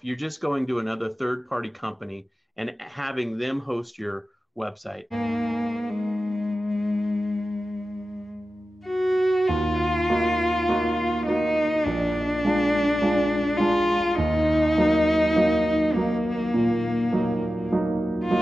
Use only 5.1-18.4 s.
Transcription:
Already playing: grand piano G#2 B4 D#5 G#5, cello A#3
5.89 cello G#3
8.86 cello F#4
9.47 grand piano D#2, cello F4
10.10 grand piano A#3 D#4 F#4
10.69 grand piano A#3 D#4 F#4
11.26 grand piano A#3 D#4 F#4, cello D#4
11.83 grand piano A#1, cello D4
12.45 grand piano G#3 D4 F4
13.02 grand piano G#3 D4 F4
13.57 grand piano G#3 D4 F4, cello F4
14.15 grand piano D#2, cello D#4
14.78 grand piano F#3 A#3 D#4
15.36 grand piano F#3 A#3 D#4
15.93 grand piano F#3 A#3 D#4, cello A#3
16.54 grand piano A#2
17.12 grand piano F#3 A#3 D#4
17.72 grand piano F#3 A#3 D#4
18.25 cello F4
18.30 grand piano F#3 A#3 D#4

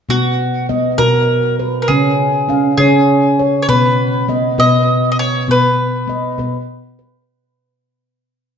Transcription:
0.09 handpan B2 B3, mandolin F#4
0.69 handpan B3 D#5
0.98 handpan B2 B3 F#4, mandolin A#4
1.59 handpan B4
1.82 mandolin A#4
1.88 handpan C#3 C#4, mandolin G#4
2.49 handpan C#4 F5
2.77 handpan C#3 C#4 C#5, mandolin G#4
3.39 handpan C#5
3.62 mandolin C#5
3.69 handpan B2 B3, mandolin B4
4.28 handpan B3 D#5
4.58 handpan B2 B3 B4, mandolin D#5
5.12 mandolin D#5
5.19 mandolin C#5
5.48 handpan B2 B3, mandolin B4
6.08 handpan B3 D#5
6.38 handpan B2 B3 B4
6.99 handpan B4

